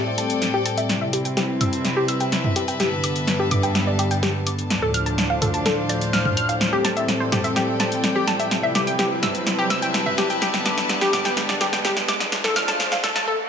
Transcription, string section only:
Already playing: A4 D5 G5
0.89 C4
1.18 B4
1.46 A5
1.52 E5
2.80 G3
4.71 D4
4.94 C5
5.09 F5
6.61 A4
7.08 D5
7.47 G5
8.51 C4
8.61 B4
8.78 E5
9.05 A5
10.42 G3
12.32 D4
12.59 C5 F5

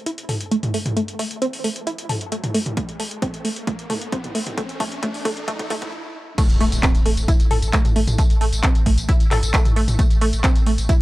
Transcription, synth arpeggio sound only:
0.06 E4
0.29 A4
0.51 A3
0.74 A3
0.97 A3
1.19 A3
1.42 C4
1.64 A3
1.87 E4
2.09 A4
2.32 A3
2.54 A3
2.77 A3
3.00 A3
3.22 C4
3.45 A3
3.67 A3
3.90 A3
4.12 C4
4.35 A3
4.58 A3
4.80 A3
5.03 A3
5.25 A3
5.48 A3
5.70 A3
6.38 A3
6.61 A3
6.83 C4
7.06 A3
7.28 E4
7.51 A4
7.73 A3
7.96 A3
8.18 A3
8.41 A3
8.64 C4
8.86 A3
9.09 E4
9.31 A4
9.54 A3
9.76 A3
9.99 A3
10.21 A3
10.44 C4
10.67 A3
10.89 E4

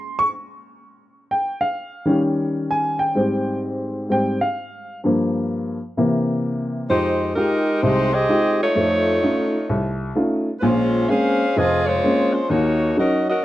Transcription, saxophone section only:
6.89 G#3 D#4 G4 C5
7.36 G#3 D#4 G4 A#4
7.83 G#3 D#4 G4 C5
8.14 C4 G4 G#4 D#5
8.63 A3 D#4 F4 C#5
10.59 G#3 C#4 F4 B4 C5
11.09 C#4 G#4 C5 F5
11.58 C4 F4 G#4 D#5
11.86 G#3 F4 C5 C#5
12.34 G#3 C#4 F4 C5
12.49 A#3 D#4 F#4 C#5
12.99 C#4 F#4 A#4 D#5
13.29 C#4 F#4 A#4 D#5

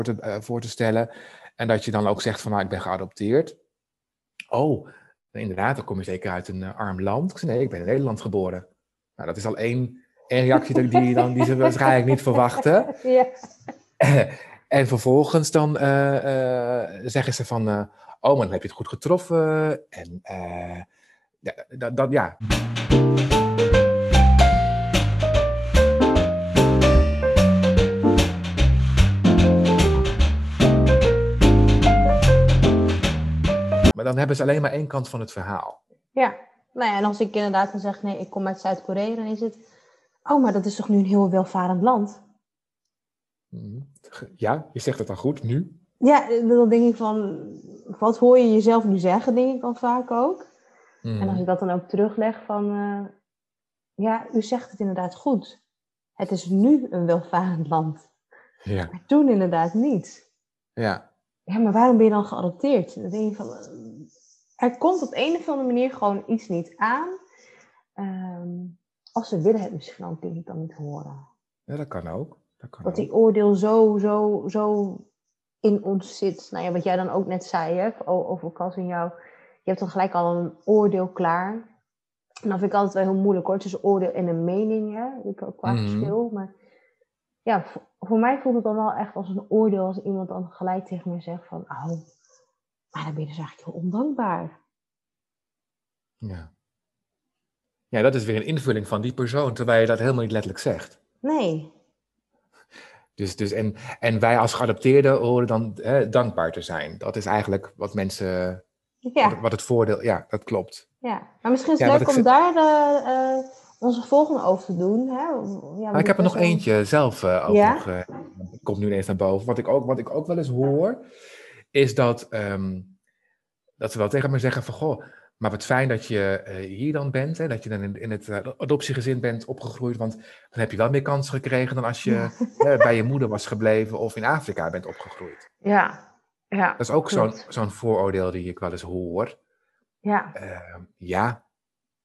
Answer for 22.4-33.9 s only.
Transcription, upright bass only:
22.50 A#2
22.90 C3
23.30 A2
23.71 G2
24.11 C2
24.52 A#1
24.94 G#1
25.34 A#1
25.74 D2
26.15 F2
26.55 C2
26.94 D2
27.36 F#2
27.77 G2
28.17 F2
28.59 C2
28.99 G2
29.37 F2
29.80 D#2
29.94 C2
30.06 A1
30.19 D2
30.60 C2
31.01 A#1
31.41 G#1
31.82 G1
32.22 F1
32.63 F2
33.03 D#2
33.44 G2
33.83 F2

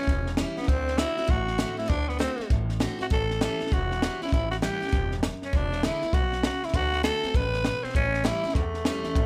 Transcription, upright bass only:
0.07 E1
0.57 muted upright bass stroke
0.68 D2
1.19 muted upright bass stroke
1.29 A1
1.79 muted upright bass stroke
1.90 D2
2.39 muted upright bass stroke
2.51 A1
3.00 muted upright bass stroke
3.10 A1
3.61 muted upright bass stroke
3.72 E1
4.22 muted upright bass stroke
4.32 A1
4.82 muted upright bass stroke
4.93 E1
5.42 muted upright bass stroke
5.53 E1
6.03 muted upright bass stroke
6.13 B1
6.63 muted upright bass stroke
6.74 D2
7.23 muted upright bass stroke
7.35 A1
7.84 muted upright bass stroke
7.95 A1
8.44 muted upright bass stroke
8.55 E2
9.04 muted upright bass stroke
9.15 A1

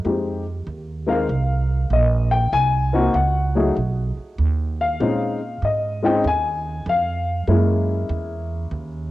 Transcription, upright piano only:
0.05 G#3 C4 D#4 G4
1.07 G#3 C4 D#4 A#4 F5
1.93 D#5
2.31 G5
2.53 G#5
2.93 A#3 C4 D#4 F#4
3.15 F#5
3.55 F#3 A3 D#4 G#4
4.81 F5
5.00 G#3 C4 C#4 D#4
5.65 D#5
6.03 G#3 C4 C#4 D#4 G5
6.27 G#5
6.89 F5
7.48 G#3 A#3 C#4 E4

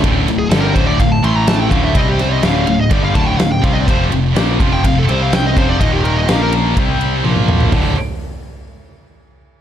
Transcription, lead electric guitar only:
0.39 G#4
0.51 A4
0.61 A#4
0.74 C5
0.86 D5
0.99 F5
1.12 A5
1.24 C6
1.35 A#5
1.48 A5
1.60 G5
1.71 F5
1.85 E5
1.97 D#5
2.09 G4
2.21 C5
2.32 D#5
2.46 F5
2.81 D#5
2.92 D5
3.04 F5
3.15 A5
3.27 G5
3.39 F5
3.52 G5
3.64 F5
3.73 D#5
3.81 D5
3.88 C5
4.73 G5
4.87 F5
4.99 A4
5.11 C5
5.22 F5
5.34 G5
5.47 D#5
5.58 C5
5.69 D5
5.80 D#5
5.92 G4
6.05 A#4
6.17 D#5
6.29 F5
6.43 A#4

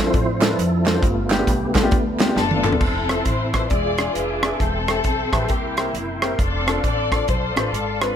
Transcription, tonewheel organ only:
Already playing: F3 C4 E4 C5
0.40 A4
0.86 A4
1.01 A3 B3 F4
1.30 G4
2.19 F4
2.34 D4
2.80 A4 E5 C6
3.71 G#4 E5 D6
4.60 A4 G5 C6
5.50 A#4
6.38 A4 D5 F5

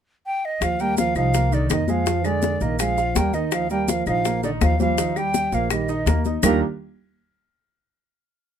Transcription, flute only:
0.26 G5
0.45 D#5
0.63 F5
0.81 G5
0.98 F5
1.17 F5
1.54 D5
1.72 D#5
1.90 F5
2.25 D5
2.62 D#5
2.80 F5
3.16 G5
3.34 D#5
3.53 F5
3.71 G5
3.89 F5
4.08 F5
4.44 D5
4.63 F5
4.81 F5
5.17 G5
5.54 F5
5.72 D#5
6.44 A#4

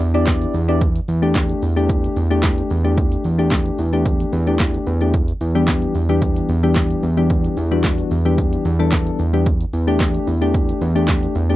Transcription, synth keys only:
0.14 B3 D4 E4 G4 D5
0.68 B3 D4 E4 G4 D5
1.22 A3 D4 G4
1.76 A3 D4 G4
2.30 A3 D4 G4
2.84 A3 D4 G4
3.38 A3 D4 G4
3.93 A3 D4 G4
4.47 A3 D4 G4
5.01 A3 D4 G4
5.55 E3 G3 B3 D4 G4
6.09 E3 G3 B3 D4 G4
6.63 E3 G3 B3 D4 G4
7.17 E3 G3 B3 D4 G4
7.71 E3 G3 B3 D4 F#4
8.25 E3 G3 B3 D4 G4
8.79 E3 G3 B3 D4 A4
9.33 E3 G3 B3 D4 G4
9.87 A3 D4 G4
10.42 A3 D4 G4
10.95 A3 D4 G4
11.50 A3 D4 G4

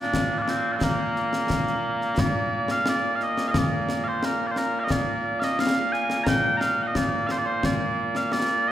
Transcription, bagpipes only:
Already playing: A#2 A#3 D4
0.38 D4 F4
0.49 C4
0.73 C4 D4
0.83 A#3
2.20 D5
2.71 F5
2.89 D5
3.15 F5
3.23 D#5
3.47 D#5 F5
3.58 D5
4.04 F5
4.08 C5
4.25 A#4
4.47 D5
4.51 C5
4.58 A#4
4.80 F5
4.84 D#5
4.91 D5
5.39 D#5 F5
5.60 F5
5.92 G#5
6.24 G5 A#5
6.57 F5 A#5
6.83 G5
6.87 D#5
6.96 D5
7.27 F5
7.31 C5
7.38 D5
7.46 C5
7.65 D5
8.16 F5
8.32 D5
8.68 D#5

